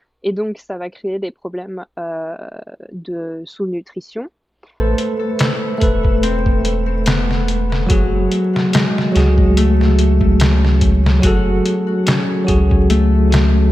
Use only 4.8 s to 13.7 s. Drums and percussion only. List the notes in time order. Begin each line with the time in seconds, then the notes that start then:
4.98 closed hi-hat
5.39 snare, closed hi-hat
5.81 kick, closed hi-hat
6.05 kick
6.23 closed hi-hat
6.46 kick
6.65 closed hi-hat
7.06 snare, closed hi-hat
7.31 snare
7.48 closed hi-hat
7.72 snare
7.90 kick, closed hi-hat
8.32 closed hi-hat
8.56 snare
8.73 snare, closed hi-hat
8.98 snare
9.16 snare, closed hi-hat
9.38 kick
9.57 closed hi-hat
9.81 snare
9.99 closed hi-hat
10.21 kick
10.40 snare, closed hi-hat
10.65 snare
10.81 kick, closed hi-hat
11.06 snare
11.23 kick, closed hi-hat
11.66 closed hi-hat
12.07 snare, closed hi-hat
12.48 kick, closed hi-hat
12.71 kick
12.90 closed hi-hat
13.32 snare, closed hi-hat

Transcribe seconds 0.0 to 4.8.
et donc ça va créer des problèmes euh, de sous-nutrition.